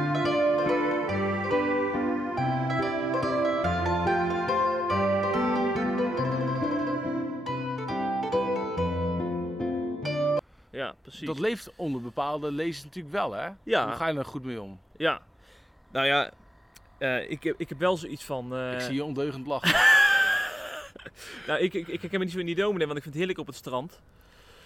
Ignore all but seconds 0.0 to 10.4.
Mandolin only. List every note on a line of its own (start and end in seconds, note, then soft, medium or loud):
0.00 0.13 F5 medium
0.15 0.23 E5 medium
0.25 0.53 D5 loud
0.58 0.66 C5 medium
0.69 0.87 B4 medium
0.91 0.96 A4 medium
1.09 1.41 D5 medium
1.44 1.50 C5 soft
1.51 1.90 B4 medium
2.37 2.67 G5 medium
2.70 2.79 E5 medium
2.82 3.11 D5 medium
3.14 3.22 C5 medium
3.23 3.42 D5 loud
3.45 3.63 E5 medium
3.64 3.85 F5 loud
3.86 4.06 A5 medium
4.07 4.27 G5 medium
4.30 4.48 F5 medium
4.48 4.78 C5 loud
4.90 5.20 D5 medium
5.23 5.32 C5 medium
5.34 5.54 A4 medium
5.55 5.76 G4 medium
5.76 5.82 A4 medium
5.98 6.17 B4 medium
6.17 6.23 C5 medium
6.25 6.30 C5 soft
6.31 6.39 C5 soft
6.41 6.46 C5 soft
6.47 6.54 C5 soft
6.55 6.62 C5 soft
6.63 6.70 C5 medium
6.71 6.78 C5 soft
6.79 6.85 C5 soft
6.87 6.93 C5 soft
7.46 7.78 B4 medium
7.78 7.83 A4 medium
7.88 8.20 G4 medium
8.23 8.27 A4 medium
8.32 8.53 B4 medium
8.56 8.74 A4 medium
8.78 9.16 B4 medium
10.05 10.34 D5 loud